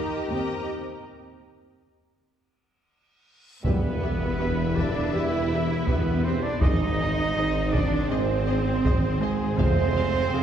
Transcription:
Already playing: D#4 G4 A#4 D#5 A#5
0.29 D#2 C4 G4 A#4 D#5 A#5
0.67 reverse cymbal
3.63 E1 E2 E3 G3 B3 E4 G4 B4 E5, taiko, sub drop
4.00 G4 B4 E5
4.38 E1 E2 G4 B4 E5
4.75 D4 G4 B4 D5 E5, taiko
5.12 E1 E2 E3 G3 B3 E4 G4 B4 E5
5.17 E5
5.50 G4 B4 E5
5.87 E1 E2 B3 G4 B4 E5, taiko
6.24 C4 G4 B4 C5 E5
6.43 D4 D5
6.60 G#1 D#3 G#3 C4 D#4 G#4 C5 D#5, taiko
6.64 D#5
6.98 G#4 C5 D#5
7.36 G#1 G#4 C5 D#5
7.72 D4 G#4 C5 D5 D#5, taiko
8.09 G#1 D#3 G#3 C4 G#4 C5 D#5
8.46 G#4 C5 D#5
8.84 G#1 G#4 C5 D#5, taiko
9.21 G#3 G#4 C5 D#5
9.58 F1 F3 G#3 C4 G#4 C5 F5 G#5, taiko
9.94 G#4 C5 F5
10.32 F1 G#4 C5 F5

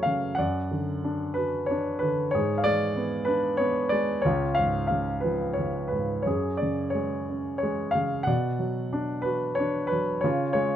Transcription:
Already playing: F#2 C#3 F#3 A3 A4 C#5 D5
0.03 C#3 F5
0.35 F#2 D5 F#5
0.71 D3
1.04 D4
1.34 F#4 B4
1.66 C#5
1.71 D4
1.99 D3 B4
2.31 G#2 G#4 C#5
2.58 F5
2.64 G#3 D5
2.96 B3
3.25 D4 B4
3.57 B3 C#5
3.89 G#3 D5
4.22 C#2 C#5
4.26 F4
4.55 F5
4.59 G#2
4.87 C#3 F5
5.20 F3 B4
5.53 C#5
5.58 C#3
5.88 B4
5.92 G#2
6.22 F#2 C#5
6.27 G#4
6.57 D5
6.62 C#3
6.90 C#5
6.95 G#3
7.29 C#4
7.58 C#5
7.63 G#3
7.91 F5
7.95 C#3
8.23 B2 F#5
8.27 D5
8.59 F#3
8.93 D4
9.22 F#4 B4
9.55 C#5
9.59 D4
9.87 B4
9.92 F#3
10.21 C#3 F4 C#5
10.53 G#3 C#5

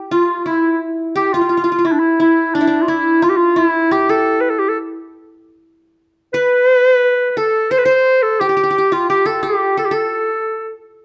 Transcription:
Already playing: G4
0.11 F4
0.39 F4
0.46 E4
1.16 G4
1.33 F4
1.41 F4
1.49 F4
1.57 F4
1.64 F4
1.72 F4
1.79 F4
1.85 E4
1.92 D4
2.00 E4
2.20 E4
2.55 D4
2.61 E4
2.67 D4
2.82 F4
2.88 E4
3.22 F4
3.30 G4
3.37 F4
3.56 E4
3.91 G4
4.09 A4
4.41 B4
4.50 A4
4.59 G4
4.69 A4
6.34 B4
7.30 B4
7.37 A4
7.71 C5
7.78 B4
7.85 C5
8.23 A4
8.40 G4
8.49 G4
8.57 G4
8.64 G4
8.71 G4
8.78 G4
8.92 F4
9.10 G4
9.26 A4
9.43 G4
9.77 A4
9.85 G4
9.91 A4

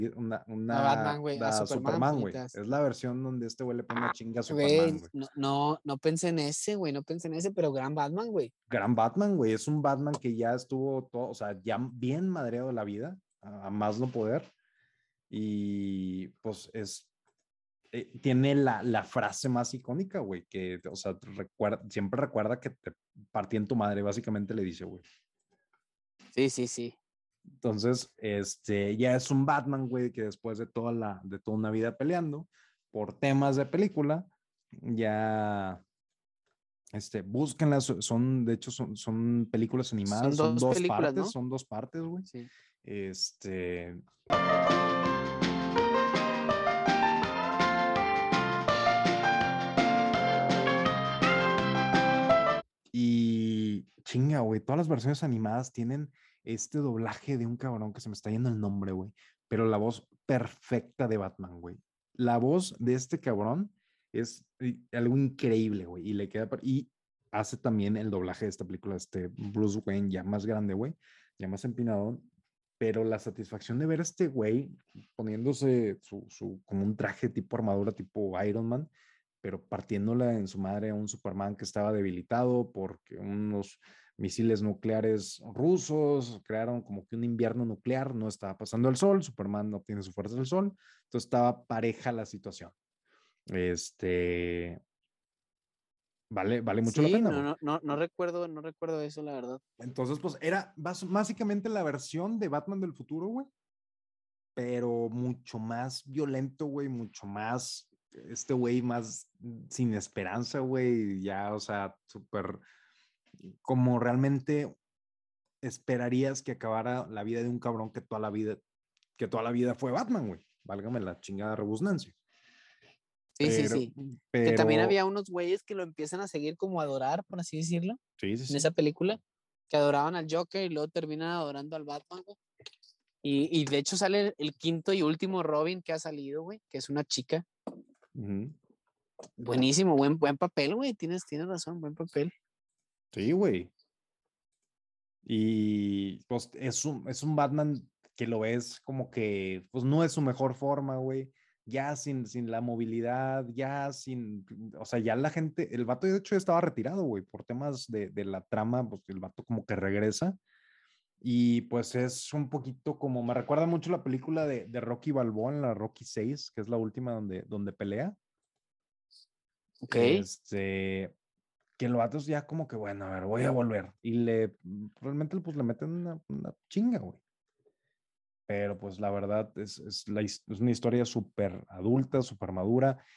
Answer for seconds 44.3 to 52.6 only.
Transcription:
44.32 F1 F2 F4 A4 A#4 C5 D5 F5, kick, snare
44.49 D#5, snare
44.54 A4
44.59 C5, snare
44.67 A#1 F3 A3 F4 A4 C5 D5, snare, hi-hat pedal
44.71 C4 F4
44.88 C4 F4, snare
45.03 C2 C3 F4 A4 C5, kick, snare
45.24 snare
45.40 D2 F3 A3 C4 F4 A4 C5, snare, hi-hat pedal
45.60 snare
45.70 snare
45.76 D#2 D#3 G4 A#4 D#5, kick, snare
45.94 C5, snare
46.06 snare
46.14 D#3 A#3 D#4 G4 A#4 C5 D#5, snare, hi-hat pedal
46.33 snare
46.39 A#4
46.49 D2 A#2 G4 A#4 D5 D#5, kick, snare
46.67 F5, snare
46.86 D#2 D#3 A#3 D#4 G4 A#4 F5 G5, snare, hi-hat pedal
47.03 A5, snare
47.15 snare
47.22 F2 A4 A#4 C5 D#5 F5, kick, snare
47.42 snare
47.48 C5 F5, snare
47.58 D#2 F3 A3 C4 F4 A4 C5 F5, snare, hi-hat pedal
47.78 snare
47.95 D2 G2 G4 A4 C5 F5, kick, snare
48.15 snare
48.31 C2 A2 F4 A4 C5 D#5, snare, hi-hat pedal
48.51 snare
48.60 snare
48.67 A#1 A#2 F4 A#4 D5 F5, kick, snare, crash
48.86 F5, snare
49.03 D3 A#3 D4 F4 A#4 D5 F5, snare, hi-hat pedal
49.23 G5, snare
49.32 snare
49.40 F1 F2 F4 A#4 D5 F5, kick, snare
49.58 F4 A#4 D5 F5, snare
49.77 D3 A#3 D4 F4 A#4 D5 F5, snare, hi-hat pedal
49.96 snare
50.05 snare
50.13 F1 F2 G4 A4 C5 F5, kick, snare
50.32 snare
50.49 F3 G3 C4 G4 A4 C5 F5, snare, hi-hat pedal
50.67 C4 G4 C#5, snare
50.77 snare
50.85 C2 A2 G4 A4 C5 D#5 F5, kick, snare
51.04 G4 A4 C5 F5, snare
51.22 F3 G3 C4 G4 A4 C5 F5, snare, hi-hat pedal
51.40 C5, snare
51.49 snare
51.58 C2 C3 E4 G4 C5 E5, kick, snare
51.75 G5, snare
51.93 E3 G3 C4 E4 G4 C5 E5 G5, snare, hi-hat pedal
52.13 snare
52.22 snare
52.29 D2 A2 E4 G4 C5 E5, kick, snare
52.46 E4 G4 C5 D5 E5, snare

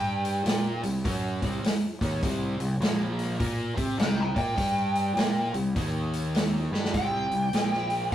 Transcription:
Already playing: G2 G3 D4 G4 G5
0.25 open hi-hat
0.46 A#2 A#3 F4 A#4, snare, open hi-hat
0.83 C2 C3 G3, open hi-hat
1.04 F#2 F#3 C#4 F#4, kick, open hi-hat
1.42 C2 C3 G3 C4, kick, open hi-hat
1.64 muted fingered electric bass stroke, muted distorted electric guitar stroke, snare, open hi-hat
2.01 D#2 D#3 A#3 D#4, kick, open hi-hat
2.22 C2 C3 G3 C4, kick, open hi-hat
2.60 C2 C3 G3, open hi-hat
2.80 A#1 A#2 F3 A#3, snare, open hi-hat
3.19 open hi-hat
3.39 A#2 A#3 F4 A#4, kick, open hi-hat
3.75 C3 C4 G4 C5, kick, open hi-hat
3.98 C2 C3 G3 A#4 G5, snare, open hi-hat
4.20 G5 A#5
4.35 A#2 A#3 F4 A#4, kick, open hi-hat
4.39 G5
4.57 G2 G3 D4 G4, kick, open hi-hat
4.95 open hi-hat
5.16 A#2 A#3 F4 A#4, snare, open hi-hat
5.54 C2 C3 G3, open hi-hat
5.76 D#2 D#3 A#3 D#4, kick, open hi-hat
6.13 open hi-hat
6.34 snare, open hi-hat
6.71 G2 G3 D4 G4, snare
6.85 snare
6.94 C2 C3 G3 C4 G5, kick, open hi-hat
7.31 C2 C3 G3, open hi-hat
7.53 A#1 A#2 F3 A#3, snare, open hi-hat
7.73 snare
7.90 open hi-hat

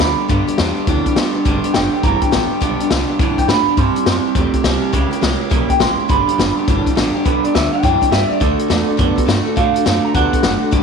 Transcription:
Already playing: B5
0.00 D2 G2 D3 G3 B3 D4 G4
0.18 G3 B3 D4 G4
0.28 G2 D3 G3 B3 D4 G4, kick, closed hi-hat
0.47 G3 B3 D4 G4, muted upright bass stroke, closed hi-hat
0.58 E2 G2 D3 G3 B3 D4 G4, snare, closed hi-hat
0.77 G3 B3 D4 G4, muted upright bass stroke
0.87 D2 G2 D3 E3 G3 B3 D4 G4, kick, closed hi-hat
1.06 G3 B3 D4 G4, muted upright bass stroke, kick, closed hi-hat
1.16 B1 G2 D3 G3 B3 D4 G4, snare, closed hi-hat
1.34 G3 B3 D4 G4, muted upright bass stroke
1.45 G1 G2 D3 G3 B3 D4 G4, kick, closed hi-hat
1.64 G3 B3 D4 G4, muted upright bass stroke, closed hi-hat
1.74 F#1 G2 D3 G3 B3 D4 G4 G5, snare, closed hi-hat
1.93 G3 B3 D4 G4 G5, muted upright bass stroke
2.03 G1 G2 D3 E3 G3 B3 D4 G4 A#5, kick, closed hi-hat
2.21 G3 B3 D4 G4 G5, muted upright bass stroke, kick, closed hi-hat
2.31 A1 G2 D3 G3 B3 D4 G4, snare, closed hi-hat
2.50 G3 B3 D4 G4, muted upright bass stroke
2.60 B1 G2 D3 G3 B3 D4 G4, kick, closed hi-hat
2.80 G3 B3 D4 G4, closed hi-hat
2.90 C2 G2 D3 G3 B3 G4, snare, closed hi-hat
3.09 G3 B3 D4 G4
3.19 D2 G2 D3 E3 G3 B3 D4 G4, kick, closed hi-hat
3.38 G3 B3 D4 G4 G5, kick, closed hi-hat
3.48 G2 A2 D3 G3 B3 D4 G4 B5, snare, closed hi-hat
3.67 G3 B3 D4 G4, muted upright bass stroke
3.77 G2 C3 G3 C4 E4 G4 C6, kick, closed hi-hat
3.95 C4 E4 G4, closed hi-hat
4.06 F#2 C3 G3 C4 E4 G4, snare, closed hi-hat
4.25 C4 E4 G4
4.35 E2 C3 G3 A3 C4 E4 G4, kick, closed hi-hat
4.54 C4 E4 G4, kick, closed hi-hat
4.64 C2 C3 G3 C4 E4 G4, snare, closed hi-hat
4.81 C4 E4 G4
4.93 C#2 C#3 G3 G#3 A#3 E4 G4, kick, closed hi-hat
5.11 A#3 E4 G4, closed hi-hat
5.21 C2 C#3 G3 G#3 A#3 E4 G4, snare, closed hi-hat
5.39 A#3 E4 G4
5.50 A#1 C#3 G3 A#3 E4 G4, kick, closed hi-hat
5.69 A#3 E4 G4 G5, kick, closed hi-hat
5.79 A1 C#3 G3 G#3 A#3 E4 G4 C6, snare, closed hi-hat
5.98 A#3 E4 G4, muted upright bass stroke
6.08 G1 G2 D3 G3 B3 D4 G4 B5, kick, closed hi-hat
6.27 G3 B3 D4 G4, muted upright bass stroke, closed hi-hat
6.38 F#1 G2 D3 G3 B3 G4, snare, closed hi-hat
6.58 G3 B3 D4 G4
6.68 G1 G2 D3 E3 G3 B3 D4 G4, kick, closed hi-hat
6.86 G3 B3 D4 G4, kick, closed hi-hat
6.95 A1 G2 D3 G3 B3 D4 G4, snare, closed hi-hat
7.15 G3 B3 D4 G4, muted upright bass stroke
7.25 B1 G2 D3 G3 B3 D4 G4 B4, kick, closed hi-hat
7.44 G3 B3 D4 G4 D5, closed hi-hat
7.54 D2 G2 D3 G3 B3 D4 G4 E5, snare, closed hi-hat
7.72 G3 B3 D4 G4 G5
7.83 F#2 G2 D3 E3 G3 B3 D4 G4, kick, closed hi-hat
8.01 G3 B3 D4 G4, kick, closed hi-hat
8.11 G2 D3 G3 B3 D4 G4 E5, snare, closed hi-hat
8.29 B3 D4 G4 D5, muted upright bass stroke
8.33 G3
8.39 D2 D3 A3 D4 F#4 A4 D5, kick, closed hi-hat
8.58 D4 F#4 A4, closed hi-hat
8.68 E2 D3 A3 D4 F#4 A4, snare, closed hi-hat
8.87 D4 F#4 A4
8.97 F#2 D3 A3 B3 D4 F#4 A4, kick, closed hi-hat
9.16 D4 F#4 A4, muted upright bass stroke, kick, closed hi-hat
9.25 G2 D3 A3 D4 F#4 A4, snare, closed hi-hat
9.45 D4 F#4 A4, muted upright bass stroke
9.56 A2 D3 A3 D4 F#4 A4 F5, kick, closed hi-hat
9.74 D4 F#4 A4, muted upright bass stroke, closed hi-hat
9.85 F#2 D3 A3 D4 F#4 A4 F5, snare, closed hi-hat
10.03 D4 F#4 A4 A#5, muted upright bass stroke
10.14 D2 D3 A3 B3 D4 F#4 A4 F#5, kick, closed hi-hat
10.33 D4 F#4 A4, kick, closed hi-hat
10.43 F#1 D3 A3 D4 F#4 A4, snare, closed hi-hat
10.61 D4 F#4 A4, muted upright bass stroke
10.71 G1 G2 D3 G3 D4 G4 B4, kick, closed hi-hat

